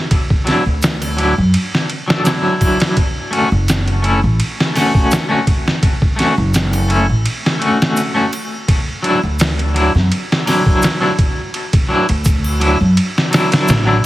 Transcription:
0.11 kick, ride
0.30 kick
0.45 clean electric guitar F#3 D4 E4, snare, ride
0.66 upright bass D2
0.82 snare, ride, shaker
1.02 ride, triangle
1.17 clean electric guitar F#3 D4 E4, ride
1.38 upright bass F#2
1.54 ride
1.75 snare
1.90 ride
2.08 clean electric guitar F#3 D4 A4, snare
2.24 clean electric guitar F#3 D4 E4, snare, ride, shaker
2.61 kick, ride, triangle
2.80 snare, ride
2.97 kick, ride
3.31 clean electric guitar A3 C#4 F#4, ride
3.52 upright bass F#1
3.68 snare, ride, shaker
3.88 ride
4.02 clean electric guitar A3 C#4 E4, ride
4.23 upright bass A1
4.40 ride
4.60 snare
4.74 clean electric guitar A3 C#4 F#4, snare, open hi-hat, triangle
4.95 kick
5.11 snare, ride, shaker
5.29 clean electric guitar A3 C#4 F#4
5.47 kick, ride
5.68 snare
5.83 kick, ride
6.02 kick
6.16 clean electric guitar A3 C#4 F#4, snare, ride
6.38 upright bass F#1
6.54 snare, ride, shaker
6.73 ride, triangle
6.88 clean electric guitar A3 C#4 E4, ride
7.09 upright bass A1
7.26 ride
7.46 snare
7.59 clean electric guitar A3 C#4 F#4, ride
7.82 snare
7.97 ride, shaker
8.14 clean electric guitar A3 C#4 F#4
8.33 ride, triangle
8.68 kick, ride
9.03 clean electric guitar F#3 D4 E4, ride
9.23 upright bass D2
9.39 snare, ride, shaker
9.59 ride
9.74 clean electric guitar F#3 D4 E4, ride
9.95 upright bass F#2, snare
10.12 ride
10.32 snare
10.46 clean electric guitar F#3 D4 E4, snare, open hi-hat, triangle
10.66 kick
10.82 snare, ride, shaker
11.00 clean electric guitar F#3 D4 E4
11.19 kick, ride
11.54 ride
11.73 kick, ride
11.89 clean electric guitar F#3 D4 E4
12.09 upright bass D2, ride
12.25 kick, ride, shaker
12.44 triangle
12.60 clean electric guitar F#3 D4 E4, ride
12.80 upright bass F#2
12.97 ride
13.18 snare
13.31 clean electric guitar F#3 D4 E4, snare, ride, triangle
13.52 snare, ride
13.68 upright bass A1, snare, ride, shaker
13.85 clean electric guitar F#3 D4 E4

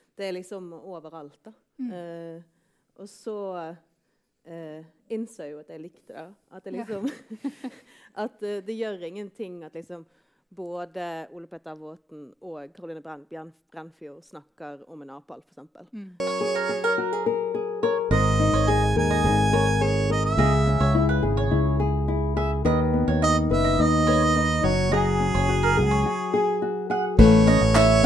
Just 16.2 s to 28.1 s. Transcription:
Already playing: nylon-string guitar F#3 C#4 A#4, harmonica C#5
16.27 mandolin C#5
16.41 nylon-string guitar G#4
16.55 mandolin A#4
16.69 nylon-string guitar G#4
16.84 nylon-string guitar A#4, mandolin A#4
16.98 nylon-string guitar F#4
17.13 nylon-string guitar G#4
17.26 nylon-string guitar A#4
17.54 nylon-string guitar G#4
17.83 nylon-string guitar A#4, mandolin C#5
18.11 fingered electric bass G#1, nylon-string guitar G#2 A#4, mandolin D#5, harmonica D#5
18.39 nylon-string guitar D#4
18.53 fingered electric bass G#1, mandolin C#5
18.68 nylon-string guitar G#4, mandolin D#5, harmonica G#5
18.96 fingered electric bass D#2, nylon-string guitar A#4, harmonica G#5
19.11 mandolin D#5
19.24 fingered electric bass G#1, nylon-string guitar G#4
19.53 nylon-string guitar A#4, mandolin C#5
19.81 nylon-string guitar G#4, harmonica C#5
20.10 nylon-string guitar A#4, harmonica D#5
20.25 harmonica E5
20.37 fingered electric bass C#2, nylon-string guitar C#3 G#4, mandolin D#5
20.67 nylon-string guitar C#4
20.80 fingered electric bass C#2, mandolin C#5
20.95 nylon-string guitar E4
21.09 mandolin B4
21.23 fingered electric bass G#1, nylon-string guitar G#4
21.37 mandolin C#5
21.51 fingered electric bass C#2, nylon-string guitar E4
21.80 nylon-string guitar G#4
22.08 nylon-string guitar E4
22.37 nylon-string guitar G#4, mandolin E5
22.65 fingered electric bass D#2, nylon-string guitar D#3 B4, mandolin D#5
22.93 nylon-string guitar B3
23.08 fingered electric bass D#2, mandolin C#5
23.22 nylon-string guitar D#4, mandolin D#5, harmonica D#5
23.50 fingered electric bass F#1, nylon-string guitar B4, harmonica E5
23.64 mandolin D#5
23.79 fingered electric bass D#2, nylon-string guitar D#4, harmonica D#5
24.07 nylon-string guitar B4, mandolin C#5
24.36 nylon-string guitar D#4
24.64 fingered electric bass F#1, nylon-string guitar F#3, harmonica C#5
24.92 nylon-string guitar F#3 G#4, harmonica G#4, mandolin D#5
25.20 nylon-string guitar C#4
25.34 fingered electric bass F#1, mandolin C#5
25.49 nylon-string guitar F#4
25.63 mandolin A#4
25.77 fingered electric bass C#2, nylon-string guitar G#4
25.91 mandolin C#5
26.06 nylon-string guitar F#4
26.34 nylon-string guitar G#4
26.62 nylon-string guitar F#4
26.90 nylon-string guitar G#4, mandolin F#5
27.19 fingered electric bass A1, nylon-string guitar A3 B4, harmonica C#5, kick, crash
27.47 nylon-string guitar C#4, mandolin D#5, tambourine
27.61 fingered electric bass A1
27.74 nylon-string guitar E4, mandolin E5, clap, tambourine

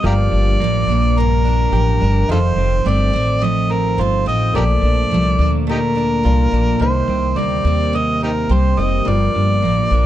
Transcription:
Already playing: steel-string acoustic guitar C3 G3 A#3 D#4 G4
0.03 upright bass G1, steel-string acoustic guitar G2, clean electric guitar F3, upright piano A#3 G4 F5, harmonica G4 A#4 D5
0.32 upright bass G1, clean electric guitar D4
0.60 upright bass A1, steel-string acoustic guitar F3, clean electric guitar A#3
0.87 upright bass A#1, steel-string acoustic guitar A#3, clean electric guitar D4
1.17 steel-string acoustic guitar G2, clean electric guitar A#3, harmonica A#4
1.45 clean electric guitar D4, steel-string acoustic guitar D4
1.72 upright bass A1, steel-string acoustic guitar F3, clean electric guitar G4
2.01 upright bass G1, steel-string acoustic guitar A#3, clean electric guitar D4
2.29 upright bass F1, clean electric guitar D#3, steel-string acoustic guitar F3, upright piano D#4 A4, harmonica F4 A4 C5
2.33 upright piano F5
2.56 upright bass F1, clean electric guitar C4
2.85 upright bass G1, clean electric guitar A3, steel-string acoustic guitar C4, harmonica D5
3.13 upright bass A1, steel-string acoustic guitar C4, clean electric guitar C4
3.42 steel-string acoustic guitar F3, clean electric guitar A3, harmonica D#5
3.70 clean electric guitar C4, steel-string acoustic guitar D#4, harmonica A#4
3.98 upright bass G1, steel-string acoustic guitar C4, clean electric guitar F4, harmonica C5
4.26 upright bass A1, steel-string acoustic guitar C4, clean electric guitar C4, harmonica D#5
4.53 upright bass A#1, steel-string acoustic guitar A#2, clean electric guitar A3, upright piano A#3 D5 A5, harmonica G4 A#4 D5
4.82 upright bass A#1, clean electric guitar D4
5.10 upright bass C2, steel-string acoustic guitar F3, clean electric guitar A3
5.39 upright bass D2, steel-string acoustic guitar A#3, clean electric guitar D4
5.67 steel-string acoustic guitar A#2, clean electric guitar A3, harmonica D#4 G4 A#4
5.95 steel-string acoustic guitar D4, clean electric guitar D4
6.23 upright bass C2, steel-string acoustic guitar F3, upright piano A#3 D5 A5, clean electric guitar F4
6.51 upright bass A#1, steel-string acoustic guitar A#3, clean electric guitar D4
6.79 upright bass C2, steel-string acoustic guitar C3, clean electric guitar D#3, upright piano A#3 D#4 C5, harmonica C5
7.08 upright bass C2, clean electric guitar C4
7.36 upright bass D2, steel-string acoustic guitar G3, clean electric guitar A#3, harmonica D5
7.64 upright bass D#2, steel-string acoustic guitar A#3, clean electric guitar C4
7.93 steel-string acoustic guitar C3, clean electric guitar A#3, harmonica D#5
8.21 clean electric guitar C4, steel-string acoustic guitar D#4, harmonica D#4 G4 A#4
8.49 upright bass C2, steel-string acoustic guitar G3, clean electric guitar G4, harmonica C5
8.77 upright bass F1, steel-string acoustic guitar A#3, upright piano A#3 D#4 C5, clean electric guitar C4, harmonica D#5
9.05 upright bass G1, steel-string acoustic guitar G2, clean electric guitar F3, upright piano G3 F4, harmonica D5
9.09 upright piano A#4
9.35 upright bass G1, clean electric guitar D4
9.62 upright bass A1, steel-string acoustic guitar F3, clean electric guitar A#3
9.91 upright bass A#1, steel-string acoustic guitar A#3, clean electric guitar D4

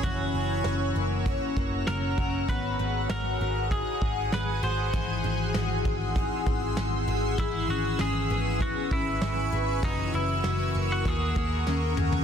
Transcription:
Already playing: twelve-string acoustic guitar C#4, ambient pad C#5
0.03 picked electric bass F#1, twelve-string acoustic guitar E3 F#4, clean electric guitar F#4, ambient pad F#5 A#5 E6, kick, closed hi-hat
0.34 picked electric bass F#1, twelve-string acoustic guitar C#4
0.64 picked electric bass F#1, twelve-string acoustic guitar F#4, snare, closed hi-hat
0.96 picked electric bass F#1, twelve-string acoustic guitar A#3
1.26 twelve-string acoustic guitar C#4, kick, closed hi-hat
1.57 picked electric bass F#1, twelve-string acoustic guitar A#3, kick
1.87 picked electric bass F#1, clean electric guitar A#4, snare, closed hi-hat
2.18 picked electric bass F#1, twelve-string acoustic guitar F#4, kick
2.48 picked electric bass G#1, twelve-string acoustic guitar B3 F#4, ambient pad G#4 G#5 D#6, clean electric guitar B4, kick, closed hi-hat
2.79 picked electric bass G#1, twelve-string acoustic guitar D#4
3.09 picked electric bass G#1, twelve-string acoustic guitar F#4, clean electric guitar A#4, snare, closed hi-hat
3.41 picked electric bass G#1, twelve-string acoustic guitar B3
3.71 twelve-string acoustic guitar D#4, clean electric guitar G#4, kick, closed hi-hat
4.02 picked electric bass G#1, kick
4.32 picked electric bass G#1, twelve-string acoustic guitar D#4, clean electric guitar B4, snare, closed hi-hat
4.63 picked electric bass G#1, twelve-string acoustic guitar F#4, clean electric guitar C5
4.93 picked electric bass G#1, twelve-string acoustic guitar E3 F#4, ambient pad C6 E6, kick, closed hi-hat
5.24 picked electric bass G#1, twelve-string acoustic guitar D#4
5.54 picked electric bass G#1, twelve-string acoustic guitar F#4, snare, closed hi-hat
5.85 picked electric bass G#1, twelve-string acoustic guitar C4, kick
6.16 twelve-string acoustic guitar D#4, kick, closed hi-hat
6.46 picked electric bass G#1, twelve-string acoustic guitar C4, kick
6.77 picked electric bass G#1, twelve-string acoustic guitar D#4, snare, closed hi-hat
7.07 picked electric bass G#1, twelve-string acoustic guitar F#4
7.38 picked electric bass G#1, twelve-string acoustic guitar E3 G#4, clean electric guitar E4, ambient pad B4 G#5 C#6, kick, closed hi-hat
7.68 picked electric bass G#1, twelve-string acoustic guitar C#4, clean electric guitar F#4
7.99 picked electric bass G#1, twelve-string acoustic guitar G#4, clean electric guitar G#4, snare, closed hi-hat
8.30 picked electric bass G#1, twelve-string acoustic guitar B3
8.61 twelve-string acoustic guitar C#4, clean electric guitar F#4, kick, closed hi-hat
8.91 picked electric bass G#1, twelve-string acoustic guitar B3, clean electric guitar E4, kick
9.22 picked electric bass G#1, twelve-string acoustic guitar C#4, snare, closed hi-hat
9.52 picked electric bass G#1, twelve-string acoustic guitar G#4
9.83 picked electric bass F#1, twelve-string acoustic guitar E3 F#4, clean electric guitar D#4, ambient pad A#4 F#5 E6, kick, closed hi-hat
10.14 picked electric bass F#1, twelve-string acoustic guitar C#4, clean electric guitar E4
10.44 picked electric bass F#1, twelve-string acoustic guitar F#4, snare, closed hi-hat
10.75 picked electric bass F#1, twelve-string acoustic guitar A#3
10.92 clean electric guitar F#4
11.05 picked electric bass D#2, twelve-string acoustic guitar A#3, clean electric guitar G#4, ambient pad G#5 C#6, kick, closed hi-hat
11.36 picked electric bass D#2, twelve-string acoustic guitar A#3, kick
11.67 picked electric bass D#2, twelve-string acoustic guitar C#4, snare
11.97 picked electric bass D#2, twelve-string acoustic guitar G#4, mid tom
12.12 floor tom

